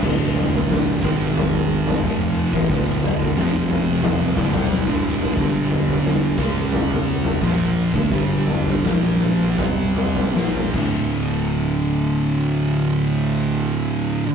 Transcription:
<<
  \new Staff \with { instrumentName = "Distorted electric guitar" } { \clef bass \time 4/4 \key d \minor \tempo 4 = 88 <d, a, d>4. <gis, dis gis>4. <f, c f>8. <a, e>16 | <d, a, d>4 <f, c f>4. <d, a,>16 <c g c'>8 <d, a, d>8. | <g, d g>4. <cis gis cis'>4. <bes, f bes>8. <d a>16 | <g, d g>4 <bes, f bes>4 <c g c'>4 <bes, f bes>8 <d, a, d>8~ |
<d, a, d>1 | }
  \new Staff \with { instrumentName = "Distorted electric guitar" } { \clef bass \time 4/4 \key d \minor <d, a, d>4. <gis, dis gis>4. <f, c f>8. <a, e>16 | <d, a, d>4 <f, c f>4. <d, a,>16 <c g c'>8 <d, a, d>8. | <g, d g>4. <cis gis cis'>4. <bes, f bes>8. <d a>16 | <g, d g>4 <bes, f bes>4 <c g c'>4 <bes, f bes>8 <d, a, d>8~ |
<d, a, d>1 | }
  \new Staff \with { instrumentName = "Fingered electric bass" } { \clef bass \time 4/4 \key d \minor d,,4. gis,,4. f,,8. a,,16 | d,,4 f,,4. d,,16 c,8 d,,8. | g,,4. cis,4. bes,,8. d,16 | g,,4 bes,,4 c,4 bes,,8 d,,8~ |
d,,1 | }
  \new DrumStaff \with { instrumentName = "Drums" } \drummode { \time 4/4 <cymc bd tomfh>8 toml16 tomfh16 <sn tomfh>8 <bd tomfh>8 <tomfh toml>16 tomfh8 <tomfh toml>16 bd8. <bd tomfh>16 | <bd tomfh>8 toml16 tomfh16 <sn tomfh>8 tomfh8 <tomfh toml>8 <bd toml>16 <tomfh toml>16 sn16 <bd tomfh>8 tomfh16 | <bd tomfh>8 toml16 tomfh16 <sn tomfh>8 <bd tomfh>8 <tomfh toml>16 tomfh8 <tomfh toml>16 bd8. <bd tomfh>16 | <bd tomfh>8 toml16 tomfh16 <sn tomfh>8 tomfh8 <bd tomfh toml>8 toml16 <tomfh toml>16 sn16 tomfh16 <cymc bd>8 |
r4 r4 r4 r4 | }
>>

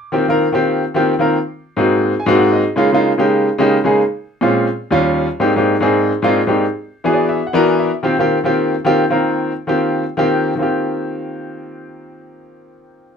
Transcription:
\new Staff \with { instrumentName = "Grand piano" } { \time 4/4 \key ees \major \tempo 4 = 182 << { r1 | r2 r8 aes''8 ges''8 ees''8 | r1 | r1 |
r1 | r4. d''8 e''8 fis''8 gis''8 e''8 | r1 | r1 |
r1 | r1 | } \\ { r16 <ees bes c' f' g'>16 r16 <ees bes c' f' bes'>8 r16 <ees bes c' f' g'>4 r16 <ees bes c' f' g'>8 r16 <ees bes c' f' bes'>8 | r4 r16 <aes, bes c' ees' ges'>4 r8 <aes, bes c' ees' ges'>4 r16 | r16 <des aes bes ees' f'>16 r16 <des aes bes ees' f'>8 r16 <des aes bes ees' g'>4 r16 <des aes bes ees' g'>8 r16 <des aes bes ees' aes'>8 | r4 r16 <bes, aes c' des' f'>8. r8. <ees, g des' f'>4 r16 |
r16 <aes, bes c' d' ees' g'>16 r16 <aes, bes c' d' ees' g'>8 r16 <aes, bes c' d' ees' aes'>4 r16 <aes, bes c' d' ees' f'>8 r16 <aes, bes c' d' ees' g'>8 | r4 r16 <e b d' fis' gis'>4 r8 <e b d' fis' bes'>4 r16 | r16 <ees bes c' f' g'>16 r16 <ees bes c' f' g'>8 r16 <ees bes c' f' g'>4 r16 <ees bes c' f' g'>8 r16 <ees bes c' f' bes'>8~ | <ees bes c' f' bes'>8. r8 <ees bes c' f' g'>4 r8 <ees bes c' f' g'>4 r16 |
<ees bes c' f' g'>1~ | <ees bes c' f' g'>1 | } >> }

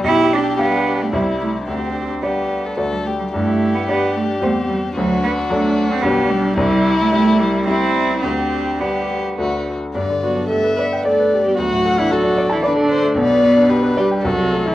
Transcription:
<<
  \new Staff \with { instrumentName = "Violin" } { \time 3/4 \key g \major \tempo 4 = 110 g'2 e'4 | g'4 g'8. a'16 a'8 g'8 | g'2. | fis'2 g'4 |
e'2 e'4 | g'4 g'4 fis'8 r8 | d''4 e''4 d''4 | fis''4 a'4 b'8 c''8 |
d''4 b'4 a'4 | }
  \new Staff \with { instrumentName = "Viola" } { \time 3/4 \key g \major g'4 d'4 e'4 | d'2~ d'8 r8 | e'4 d'4 c'4 | d'2. |
e'2 e'4 | d'2~ d'8 r8 | d'8 fis'8 a'8 b'8 a'8. g'16 | fis'8. e'16 fis'8. e'16 d'4 |
b4. g'8 fis'8. e'16 | }
  \new Staff \with { instrumentName = "Grand piano" } { \time 3/4 \key g \major b,,4 <g g' f''>4 <c, g g' e''>4 | d,4 <g g' d''>4 <d, a fis' d''>4 | g,4 <g g' d''>4 <e, g g' c''>4 | d,4 <fis d' a'>4 <b,, g d' g'>4 |
c,4 <g e' g'>4 <g e' g'>4 | d,4 <g d' g'>4 <d, a d' fis'>4 | g,16 d16 b16 d'16 g'16 b'16 d''16 g''16 d''16 b'16 g'16 b16 | d,16 a,16 a16 d'16 a'16 d'16 d''16 a''16 d''16 a'16 d'16 a16 |
b,,16 b,16 b16 d'16 g'16 b'16 d''16 g''16 c,16 c16 a16 e'16 | }
  \new Staff \with { instrumentName = "Cello" } { \time 3/4 \key g \major e'8 d'8 b8. a16 g8 a8 | c'4 b4 r16 g16 a16 g16 | a8. b16 b8 a8 a8 g8 | fis8 b8 a8. c'16 b8 g8 |
g8. a16 a8 g8 c'4 | c'4 b4. r8 | d8 fis8 a8 b8 a8. g16 | fis8. e16 fis8. e16 d4 |
b,4. g8 fis8. e16 | }
>>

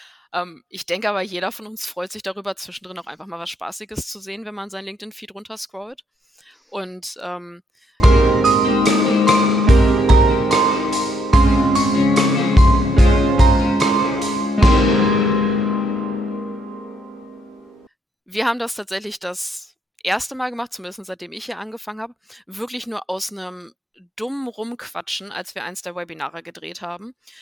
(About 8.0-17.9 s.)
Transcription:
<<
  \new Staff \with { instrumentName = "Synth bell" } { \time 4/4 \key aes \major \tempo 4 = 73 c'''8 ees'''8. r16 c'''16 r8. bes''8 c'''8. r16 | c'''8 des'''8. r16 c'''16 r8. bes''8 c'''8. r16 | c'''2. r4 | }
  \new Staff \with { instrumentName = "Clean electric guitar" } { \time 4/4 \key aes \major <bes ees' g' c''>8. <aes bes ees' g' c''>8 <aes bes ees' g' c''>8. <bes ees' g' c''>8. <ees' g' c''>8 <ees' g' c''>8. | <aes des' f' c''>8. <des f aes des' f'>8 <des f aes des' f' c''>8. <aes des' f' c''>8. <aes des' f' c''>8 <aes des' f' c''>8. | <aes bes ees' g' c''>1 | }
  \new Staff \with { instrumentName = "Synth keys" } { \time 4/4 \key aes \major <aes bes c' g' bes'>2 <aes c' g' bes'>8 <aes c' g' bes'>4. | <aes c' des' f'>2 <aes des' f' c''>8 <aes des' f' c''>4. | <aes c' g' bes'>1 | }
  \new DrumStaff \with { instrumentName = "Drums" } \drummode { \time 4/4 <hh bd>8 hh8 <hh ss>8 <hh ss>8 <hh bd>8 <hh bd>8 <hh ss>8 hh8 | <hh bd>8 hh8 <hh ss>8 <hh bd>8 <hh bd>8 <hh bd>8 <hh ss>8 hh8 | <cymc bd sn>4 r4 r4 r4 | }
>>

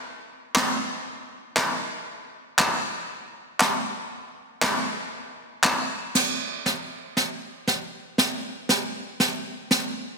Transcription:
\new DrumStaff \with { instrumentName = "Drums" } \drummode { \time 4/4 \tempo 4 = 118 r4 <hc sn>4 r4 <hc sn>4 | r4 <hc sn>4 r4 <hc sn>4 | r4 <hc sn>4 r4 <hc sn>4 | <cymc sn>4 sn4 sn4 sn4 |
sn4 sn4 sn4 sn4 | }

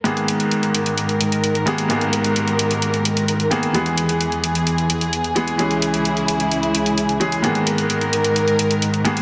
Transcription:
<<
  \new Staff \with { instrumentName = "Grand piano" } { \time 4/4 \key gis \minor \tempo 4 = 130 <gis, dis ais b gis'>2.~ <gis, dis ais b gis'>8 <gis, dis ais b gis'>8 | <gis, dis ais b gis'>2.~ <gis, dis ais b gis'>8 <dis ais b gis'>8 | <e gis b gis'>2.~ <e gis b gis'>8 <e gis b gis'>8 | <e gis cis' gis'>2.~ <e gis cis' gis'>8 <e gis cis' gis'>8 |
<gis, dis ais b gis'>2.~ <gis, dis ais b gis'>8 <gis, dis ais b gis'>8 | }
  \new Staff \with { instrumentName = "String section" } { \clef bass \time 4/4 \key gis \minor << { ais'1~ | ais'1 | gis'1~ | gis'1 |
ais'1 | } \\ { <gis, dis>1~ | <gis, dis>1 | <e, e>1 | <cis, cis e'>1 |
<gis, dis>1 | } >> }
  \new DrumStaff \with { instrumentName = "Drums" } \drummode { \time 4/4 hh16 hh16 hh16 hh16 hh16 hh16 hh16 hh16 hh16 hh16 hh16 hh16 hh16 hh16 hh16 hh16 | hh16 hh16 hh16 hh16 hh16 hh16 hh16 hh16 hh16 hh16 hh16 hh16 hh16 hh16 hh16 hh16 | hh16 hh16 hh16 hh16 hh16 hh16 hh16 hh16 hh16 hh16 hh16 hh16 hh16 hh16 hh16 hh16 | hh16 hh16 hh16 hh16 hh16 hh16 hh16 hh16 hh16 hh16 hh16 hh16 hh16 hh16 hh16 hh16 |
hh16 hh16 hh16 hh16 hh16 hh16 hh16 hh16 hh16 hh16 hh16 hh16 hh16 hh16 hh16 hh16 | }
>>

